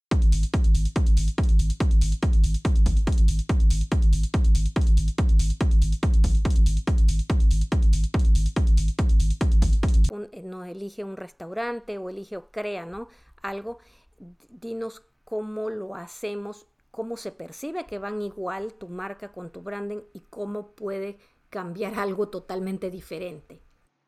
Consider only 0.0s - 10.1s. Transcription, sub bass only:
0.22 G#1
0.32 G#1
0.64 G#1
0.75 G#1
1.06 G#1
1.17 G#1
1.49 G#1
1.59 G#1
1.91 G#1
2.01 G#1
2.33 G#1
2.44 G#1
2.75 G#1
2.86 G#1
3.18 G#1
3.28 G#1
3.60 G#1
3.70 G#1
4.02 G#1
4.13 G#1
4.44 G#1
4.55 G#1
4.87 G#1
4.97 G#1
5.29 G#1
5.39 G#1
5.71 G#1
5.82 G#1
6.14 G#1
6.24 G#1
6.56 G#1
6.66 G#1
6.98 G#1
7.08 G#1
7.40 G#1
7.51 G#1
7.82 G#1
7.93 G#1
8.25 G#1
8.35 G#1
8.67 G#1
8.77 G#1
9.09 G#1
9.20 G#1
9.51 G#1
9.62 G#1
9.94 G#1
10.04 G#1

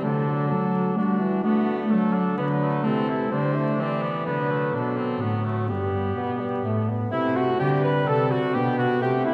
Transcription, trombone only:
0.04 F#3
0.26 F#3
0.98 D3
1.20 E3
1.45 D3
1.91 D3
2.40 F#3
2.87 E3
3.33 G3
3.55 A3
4.28 F#3
5.69 G3
6.16 B3
6.39 G3
6.65 A3
6.89 B3
7.13 A3
7.59 G3
8.55 B3
9.02 A3

